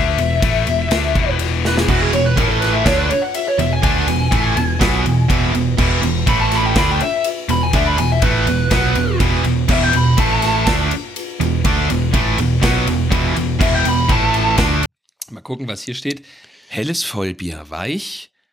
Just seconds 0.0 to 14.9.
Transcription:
Already playing: picked electric bass D2, distorted electric guitar D3 A3 D4, lead electric guitar E5
0.18 picked electric bass E1, distorted electric guitar E2 B2, ride
0.42 picked electric bass A1, distorted electric guitar A2 E3 A3, kick, ride
0.67 picked electric bass E1, distorted electric guitar E2 B2, ride
0.91 picked electric bass D2, distorted electric guitar D3 A3 D4, snare, ride
1.15 picked electric bass E1, distorted electric guitar E2 B2 E3, kick, ride
1.39 ride
1.65 lead electric guitar B4, snare
1.78 lead electric guitar G#4, snare
1.88 picked electric bass E1, distorted electric guitar E2 B2 E3, lead electric guitar F#4, kick, crash
2.01 lead electric guitar G#4
2.12 picked electric bass E1, distorted electric guitar E2 B2, lead electric guitar C#5, ride
2.25 lead electric guitar B4
2.36 picked electric bass A1, distorted electric guitar A2 E3 A3, lead electric guitar A#4, kick, ride
2.49 lead electric guitar A4
2.61 lead electric guitar B4, snare, ride
2.73 lead electric guitar E5
2.86 picked electric bass D2, distorted electric guitar D3 A3 D4, lead electric guitar C#5, kick, snare, ride
2.98 lead electric guitar B4
3.10 lead electric guitar C#5, ride
3.22 lead electric guitar F#5
3.34 lead electric guitar E5, ride
3.48 lead electric guitar C#5
3.59 picked electric bass E1, distorted electric guitar E2 B2, lead electric guitar E5, ride
3.73 lead electric guitar G#5
3.83 picked electric bass D2, distorted electric guitar D3 A3 D4, lead electric guitar G#5, kick, ride
4.07 picked electric bass E1, distorted electric guitar E2 B2, ride
4.31 picked electric bass A1, distorted electric guitar A2 E3 A3, kick, ride
4.55 picked electric bass E1, distorted electric guitar E2 B2, ride
4.80 picked electric bass B1, distorted electric guitar B2 F#3 B3, kick, snare, ride
5.04 picked electric bass E1, distorted electric guitar E2 B2, ride
5.29 picked electric bass E1, distorted electric guitar E2 B2 E3, kick, ride
5.54 picked electric bass E1, distorted electric guitar E2 B2, ride
5.78 picked electric bass E1, distorted electric guitar E2 B2 E3, kick, crash
6.02 picked electric bass E1, distorted electric guitar E2 B2, ride
6.26 picked electric bass A1, distorted electric guitar A2 E3 A3, lead electric guitar B5, kick, ride
6.41 lead electric guitar A5
6.52 lead electric guitar B5, snare, ride
6.66 lead electric guitar G5
6.75 picked electric bass D2, distorted electric guitar D3 A3 D4, lead electric guitar B5, kick, snare, ride
6.91 lead electric guitar G5
7.00 lead electric guitar E5, ride
7.24 ride
7.49 picked electric bass E1, distorted electric guitar E2 B2, lead electric guitar B5, ride
7.63 lead electric guitar G#5
7.73 picked electric bass D2, distorted electric guitar D3 A3 D4, lead electric guitar E5, kick, ride
7.87 lead electric guitar B5
7.98 picked electric bass E1, distorted electric guitar E2 B2, lead electric guitar G#5, ride
8.12 lead electric guitar E5
8.22 picked electric bass A1, distorted electric guitar A2 E3 A3, lead electric guitar B4, kick, ride
8.46 picked electric bass E1, distorted electric guitar E2 B2, ride
8.70 picked electric bass B1, distorted electric guitar B2 F#3 B3, kick, snare, ride
8.95 picked electric bass E1, distorted electric guitar E2 B2, ride
9.20 picked electric bass E1, distorted electric guitar E2 B2 E3, kick, ride
9.44 picked electric bass E1, distorted electric guitar E2 B2, ride
9.68 picked electric bass E1, distorted electric guitar E2 B2 E3, lead electric guitar E5, kick, crash
9.83 lead electric guitar G5
9.93 picked electric bass E1, distorted electric guitar E2 B2, lead electric guitar B5, ride
10.17 picked electric bass A1, distorted electric guitar A2 E3 A3, lead electric guitar A5, kick, ride
10.42 snare, ride
10.66 picked electric bass D2, distorted electric guitar D3 A3 D4, kick, snare, ride
10.91 ride
11.16 ride
11.40 picked electric bass E1, distorted electric guitar E2 B2, ride
11.64 picked electric bass D2, distorted electric guitar D3 A3 D4, kick, ride
11.89 picked electric bass E1, distorted electric guitar E2 B2, ride
12.13 picked electric bass A1, distorted electric guitar A2 E3 A3, kick, ride
12.38 picked electric bass E1, distorted electric guitar E2 B2, ride
12.62 picked electric bass B1, distorted electric guitar B2 F#3 B3, kick, snare, ride
12.86 picked electric bass E1, distorted electric guitar E2 B2, ride
13.10 picked electric bass E1, distorted electric guitar E2 B2 E3, kick, ride
13.35 picked electric bass E1, distorted electric guitar E2 B2, ride
13.59 picked electric bass E1, distorted electric guitar E2 B2 E3, lead electric guitar E5, kick, crash
13.74 lead electric guitar G5
13.84 picked electric bass E1, distorted electric guitar E2 B2, ride
13.88 lead electric guitar B5
14.08 picked electric bass A1, distorted electric guitar A2 E3 A3, lead electric guitar A5, kick, ride
14.34 ride
14.58 picked electric bass D2, distorted electric guitar D3 A3 D4, kick, snare, ride
14.83 ride

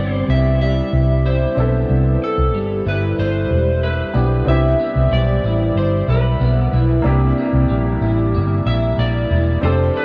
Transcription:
Already playing: fingered electric bass G1, clean electric guitar C3 G3 B3, upright piano C4 D4 E4 G4, electric slide guitar D5
0.11 electric slide guitar C5
0.28 fingered electric bass C2, clean electric guitar E4, electric slide guitar E5
0.61 clean electric guitar G3, electric slide guitar E5
0.93 fingered electric bass C2
1.26 clean electric guitar E4, electric slide guitar C5
1.55 fingered electric bass B1, clean electric guitar B3, upright piano C4 D4 E4
1.60 upright piano A4
1.90 fingered electric bass C2
2.24 electric slide guitar A4
2.37 fingered electric bass C2
2.54 fingered electric bass G1, clean electric guitar G3
2.86 fingered electric bass G1, clean electric guitar E4, electric slide guitar B4
3.18 fingered electric bass G1, clean electric guitar G3, electric slide guitar C5
3.50 fingered electric bass E1
3.83 clean electric guitar E4, electric slide guitar B4
4.14 fingered electric bass B1, upright piano B3 D4 E4 G4, clean electric guitar B3
4.45 fingered electric bass C2, upright piano C4 D4 E4, clean electric guitar E4, electric slide guitar E5
4.50 upright piano G4
4.80 clean electric guitar B3
4.95 fingered electric bass C2
5.11 fingered electric bass B1, clean electric guitar G3, electric slide guitar D5
5.44 fingered electric bass A1, clean electric guitar E4
5.75 fingered electric bass G1, electric slide guitar C5
6.08 fingered electric bass B1, clean electric guitar E4, electric slide guitar B4
6.40 fingered electric bass B1, clean electric guitar B3
6.73 fingered electric bass B1, clean electric guitar E4
7.02 fingered electric bass C2, clean electric guitar C3, upright piano A#3 D4 E4
7.07 clean electric guitar E4, upright piano G4
7.38 clean electric guitar A#3
7.53 fingered electric bass C2
7.69 fingered electric bass A#1, clean electric guitar G3
8.01 fingered electric bass A1, clean electric guitar E4
8.34 fingered electric bass G1, clean electric guitar A#3
8.66 fingered electric bass A#1, clean electric guitar E4, electric slide guitar E5
8.98 fingered electric bass A#1, clean electric guitar A#3, electric slide guitar D5
9.30 fingered electric bass E1, clean electric guitar E4
9.61 fingered electric bass F1, clean electric guitar F3 A4, upright piano C4 D4 G4, electric slide guitar C5
9.65 upright piano A4
9.96 clean electric guitar D4, electric slide guitar B4

